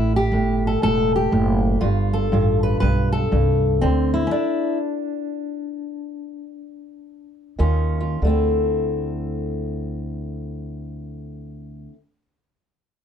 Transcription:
Already playing: A1 A2 E4
0.16 G4
0.32 G1 A2
0.67 A4
0.82 E1 A2 A4
1.16 G4
1.32 F#1 A2
1.81 G1 G2 F4
2.13 A4
2.32 A1 G2 F4
2.63 B4
2.80 B1 G2 B4
3.12 A4
3.32 C2 G2
3.81 D2 D3 C4
4.14 E4
4.27 C#4
4.31 D4
7.59 D#2 D#3 C#4 F4
8.00 F4
8.22 D2 D3 A3
8.27 C4 E4

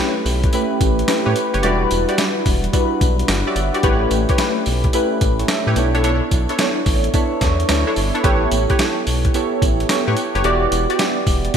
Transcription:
0.00 A3 C#4 E4 G4 B4
0.26 B1, open hi-hat, tambourine
0.44 kick, closed hi-hat
0.53 A3 C#4 E4 G4 B4, closed hi-hat, tambourine
0.81 A1, kick, closed hi-hat, tambourine
0.99 closed hi-hat
1.08 A3 C#4 E4 G4 B4, snare, closed hi-hat, tambourine
1.26 A2 G4 B4 C#5
1.36 closed hi-hat, tambourine
1.54 F#1 G4 B4 C#5, closed hi-hat
1.63 E1 G3 D4 E4 F#4 G4 B4 D5, closed hi-hat
1.91 E1, closed hi-hat, tambourine
2.08 F#4 G4 D5, closed hi-hat
2.18 G3 D4 E4 F#4 B4, snare, closed hi-hat, tambourine
2.46 E1, kick, open hi-hat, tambourine
2.64 closed hi-hat
2.73 G3 D4 E4 F#4 B4, kick, closed hi-hat, tambourine
3.01 B1, kick, closed hi-hat, tambourine
3.19 closed hi-hat
3.28 G1 D5 F#5, snare, closed hi-hat, tambourine
3.47 F#4 G4 C#5 D5 E5
3.56 G1, closed hi-hat, tambourine
3.74 F#4 G4 B4 D5, closed hi-hat
3.83 A1 A3 C#4 E4 G4 B4 C#5, kick, closed hi-hat
4.11 A1, closed hi-hat, tambourine
4.29 G4 B4 C#5, kick, closed hi-hat
4.38 A3 C#4 E4 G4 B4, snare, closed hi-hat, tambourine
4.66 B1, open hi-hat, tambourine
4.84 kick, closed hi-hat
4.93 A3 C#4 E4 G4 B4, closed hi-hat, tambourine
5.21 A1 G4 B4, kick, closed hi-hat, tambourine
5.39 A4 C#5, closed hi-hat
5.48 C#5 E5, snare, closed hi-hat, tambourine
5.67 A2 G4 B4 C#5 E5 G5
5.76 B1 B3 D4 E4 A4 C#5, closed hi-hat, tambourine
5.95 D4 E4 A4 C#5, closed hi-hat
6.04 D4 E4 A4 C#5, closed hi-hat
6.31 B1, kick, closed hi-hat, tambourine
6.49 D4 E4 A4 C#5, closed hi-hat
6.59 B3 D4 E4 A4 C#5, snare, closed hi-hat, tambourine
6.86 A1, kick, open hi-hat, tambourine
7.04 closed hi-hat
7.14 B3 D4 E4 A4 C#5, kick, closed hi-hat, tambourine
7.41 E2, kick, snare, closed hi-hat, tambourine
7.60 closed hi-hat
7.69 D2 B3 D4 E4 A4 C#5, snare, closed hi-hat, tambourine
7.87 D4 E4 A4 C#5
7.96 G1, open hi-hat, tambourine
8.14 D4 E4 A4 C#5, closed hi-hat
8.23 A1 B3 E4 G4 A4 B4 C#5, kick, closed hi-hat
8.51 A1, closed hi-hat, tambourine
8.70 G4 B4 C#5, kick, closed hi-hat
8.79 B3 E4 G4 A4 C#5, snare, closed hi-hat, tambourine
9.07 B1, open hi-hat, tambourine
9.25 kick, closed hi-hat
9.34 B3 E4 G4 A4 C#5, closed hi-hat, tambourine
9.62 A1, kick, closed hi-hat, tambourine
9.80 closed hi-hat
9.89 B3 E4 G4 A4 C#5, snare, closed hi-hat, tambourine
10.07 A2 G4 B4 C#5
10.17 closed hi-hat, tambourine
10.35 F#1 G4 B4 C#5, closed hi-hat
10.44 E1 B3 E4 F#4 G4 D5, closed hi-hat
10.72 E1, closed hi-hat, tambourine
10.90 F#4 G4 D5, closed hi-hat
10.99 B3 E4 F#4 G4 D5, snare, closed hi-hat, tambourine
11.27 E1, kick, open hi-hat, tambourine
11.45 closed hi-hat

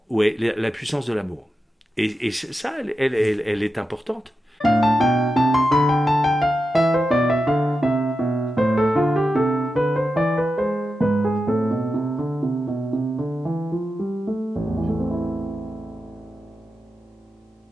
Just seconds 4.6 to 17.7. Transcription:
4.64 A2 D4 F5
4.83 A5
5.00 B2 G5
5.36 C3 A5
5.54 C6
5.71 D3 B5
5.89 G5
6.07 A5
6.24 G5
6.42 F5
6.75 E3 E4 E5
6.94 C5
7.10 B2 D5
7.30 E5
7.47 D3 F5
7.82 C3 E5
8.19 B2
8.57 A2 C5
8.77 A4
8.95 D3 D4 F4
9.16 G4
9.35 C3 A4
9.75 D3 B4
9.96 C5
10.16 E3 D5
10.37 B4
10.57 G#3 C5
11.01 G#2 B4
11.24 G#4
11.47 A2 C4 A4
11.71 B2
11.94 C3
12.18 D3
12.43 C3
12.67 B2
12.93 C3
13.18 D3
13.45 E3
13.72 F3
13.99 G3
14.27 A3
14.56 A1
14.66 E2
14.77 E3
14.89 A3
14.99 C4
15.11 E4

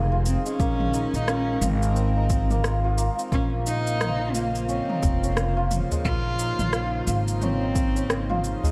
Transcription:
Already playing: F1 D#3 G#3 A#3 C4 D#4 F4 G#4
0.12 F4
0.26 C4, shaker
0.46 G#3 C#4, shaker
0.59 A#1 A#3 A#4, kick, shaker
0.80 mid tom
0.93 D#4, shaker
1.14 A#1 D#4, shaker
1.27 C#4 F4, cross-stick, shaker
1.61 G#1 C4 F4, mid tom, shaker
1.82 shaker
1.96 C4, shaker
2.17 D#4
2.30 kick, shaker
2.50 A#3, mid tom, shaker
2.64 F4, cross-stick, shaker
2.84 F4
2.97 A#3, shaker
3.18 C4, shaker
3.31 A#1 C#3 F3 A#3 C#4 F4 C5, kick, shaker
3.66 D#4, shaker
3.87 shaker
4.00 F4, cross-stick, mid tom, shaker
4.34 A#3 F4, shaker
4.55 shaker
4.68 C4 C#4, shaker
4.89 D#4, mid tom
5.03 F1, kick, udu, shaker
5.23 C#4, shaker
5.37 cross-stick, shaker
5.57 F4
5.71 mid tom, shaker
5.91 G#3, udu, shaker
6.04 A#1 A#3 D#4 F4, kick, udu, shaker
6.39 D#4, shaker
6.59 A#1, mid tom, shaker
6.73 F4, cross-stick, shaker
7.07 G#1 F4, shaker
7.28 shaker
7.41 C4 C#4, mid tom, shaker
7.62 D#4
7.75 kick, shaker
7.95 C#4, shaker
8.10 cross-stick, shaker
8.29 F4, mid tom
8.44 shaker
8.63 G#3, udu, shaker

